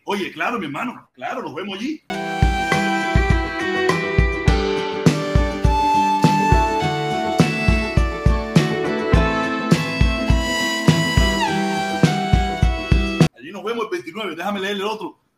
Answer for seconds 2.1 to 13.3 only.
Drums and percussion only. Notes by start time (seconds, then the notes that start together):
2.13 shaker
2.42 kick, shaker
2.72 cross-stick, tambourine, shaker
3.00 shaker
3.15 kick
3.29 kick, shaker
3.59 shaker
3.76 shaker
3.89 cross-stick, tambourine, shaker
4.18 kick, shaker
4.32 shaker
4.48 kick, crash
4.77 shaker
5.06 snare, tambourine, shaker
5.35 kick, shaker
5.51 shaker
5.64 kick, shaker
5.94 shaker
6.23 snare, tambourine, shaker
6.52 kick, shaker
6.67 shaker
6.82 shaker
7.10 shaker
7.38 snare, tambourine, shaker
7.68 kick, snare, shaker
7.97 kick, shaker
8.26 kick, shaker
8.55 snare, tambourine, shaker
8.85 shaker
8.98 shaker
9.13 kick, shaker
9.43 shaker
9.71 snare, tambourine, shaker
10.00 kick, shaker
10.29 kick, shaker
10.59 shaker
10.75 shaker
10.87 snare, tambourine, shaker
11.17 kick, shaker
11.47 shaker
11.75 shaker
11.89 shaker
12.03 snare, tambourine, shaker
12.32 kick, snare, shaker
12.62 kick, shaker
12.91 kick, shaker
13.06 shaker
13.20 snare, tambourine, shaker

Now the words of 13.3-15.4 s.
Allí nos vemos el 29. Déjame leer el otro.